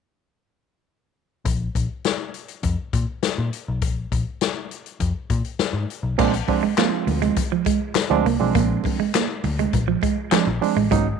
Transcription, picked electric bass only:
1.45 1.67 A#1 medium
1.75 1.86 A#1 medium
2.63 2.74 F2 medium
2.94 3.04 A#2 loud
3.38 3.49 A#2 medium
3.68 3.82 B1 medium
3.82 4.04 A#1 loud
4.12 4.23 A#1 medium
5.00 5.11 F2 loud
5.30 5.41 A#2 loud
5.59 muted picked electric bass stroke soft
5.73 5.84 G#2 medium
6.03 6.14 B1 medium
6.18 6.40 A#1 loud
6.62 muted picked electric bass stroke soft
7.07 7.29 D2 medium
8.11 8.22 D2 medium
8.25 8.36 C2 medium
8.41 8.51 B1 medium
8.55 8.77 A#1 loud
8.99 muted picked electric bass stroke soft
9.44 9.66 D2 medium
9.74 9.95 A#1 medium
10.32 muted picked electric bass stroke medium
10.47 10.58 A#1 medium
10.76 10.87 A1 medium
10.92 11.13 G#1 loud

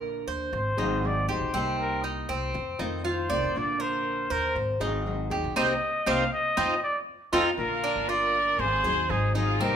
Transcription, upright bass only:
0.00 0.24 A#1 loud
0.27 0.51 D#2 medium
0.53 0.77 G#1 loud
0.78 1.26 G#1 loud
1.28 1.40 D#2 loud
1.41 1.53 A#1 loud
1.54 2.26 C2 medium
2.29 2.53 C2 medium
2.54 2.78 F2 loud
2.80 3.27 F2 loud
3.30 3.42 C2 loud
3.43 3.55 F2 loud
3.56 4.27 A#1 medium
4.31 4.55 D#2 medium
4.55 4.80 G#1 loud
4.81 5.29 G#1 loud
5.31 5.43 D#2 loud
5.44 5.56 A#1 loud
5.56 5.75 C2 medium
6.07 6.26 C2 loud
6.57 6.76 F2 medium
7.33 7.52 F2 medium
7.58 7.94 A#1 medium
7.96 8.56 G1 medium
8.59 8.83 G#1 loud
8.84 9.08 D#2 loud
9.10 9.58 G#1 loud
9.61 9.75 C2 loud

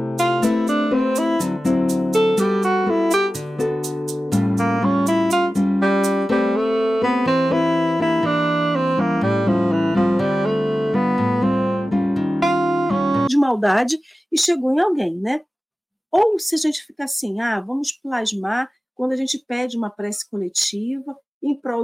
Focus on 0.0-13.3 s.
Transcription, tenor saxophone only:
0.19 0.46 F4 loud
0.44 0.68 E4 medium
0.69 0.95 D4 medium
0.93 1.20 C4 medium
1.18 1.41 E4 medium
2.15 2.41 A4 loud
2.39 2.63 G4 medium
2.64 2.91 F#4 medium
2.90 3.13 E4 medium
3.13 3.27 G4 loud
4.59 4.86 A#3 medium
4.84 5.07 C#4 medium
5.08 5.30 E4 loud
5.32 5.46 F4 medium
5.82 6.26 G3 loud
6.31 6.58 G3 medium
6.56 7.03 A3 medium
7.03 7.25 B3 medium
7.27 7.53 C4 loud
7.52 8.00 E4 loud
8.01 8.27 E4 loud
8.26 8.77 D4 loud
8.76 9.01 C4 medium
9.00 9.22 A#3 medium
9.23 9.49 G3 medium
9.48 9.74 F3 medium
9.72 9.96 E3 medium
9.96 10.21 F3 medium
10.20 10.47 G3 medium
10.45 10.96 A3 medium
10.95 11.44 B3 medium
11.43 11.92 C4 medium
12.42 12.92 F4 loud
12.90 13.28 C#4 loud

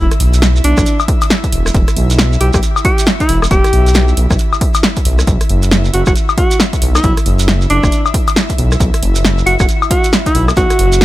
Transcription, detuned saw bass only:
0.20 0.60 B1 loud
0.64 0.74 B1 medium
0.78 0.84 B1 medium
1.52 1.70 E1 loud
1.74 1.84 E1 loud
1.96 2.37 B1 loud
2.41 2.50 B1 loud
2.54 2.60 B1 loud
3.29 3.46 E1 loud
3.51 3.61 E1 loud
3.73 4.13 B1 loud
4.17 4.27 B1 loud
4.31 4.37 B1 medium
5.05 5.23 B1 loud
5.27 5.37 B1 loud
5.50 5.90 F#1 loud
5.94 6.03 F#1 medium
6.07 6.13 F#1 medium
6.82 6.99 B1 loud
7.04 7.14 B1 loud
7.26 7.66 F#1 loud
7.70 7.80 F#1 loud
7.83 7.90 F#1 medium
8.58 8.76 B1 loud
8.80 8.90 B1 loud
9.02 9.43 F#1 loud
9.46 9.56 F#1 loud
9.60 9.66 F#1 medium
10.35 10.52 B1 loud
10.57 10.67 B1 loud
10.79 11.05 F#1 loud

